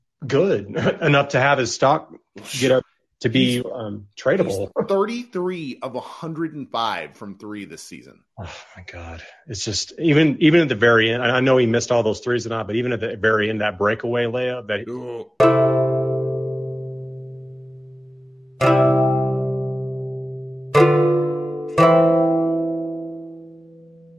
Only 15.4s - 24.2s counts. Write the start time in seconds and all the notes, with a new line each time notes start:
Already playing: C3
15.40 A3 E4
18.61 C3 G3
18.66 E4
20.75 D3 B3
20.80 F4
21.78 E3 C4
21.83 E4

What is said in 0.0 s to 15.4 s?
good enough to have his stock get up to be um, tradable. He's 33 of 105 from three this season. Oh my god, it's just even even at the very end. I know he missed all those threes and not, but even at the very end, that breakaway layup, that Ooh.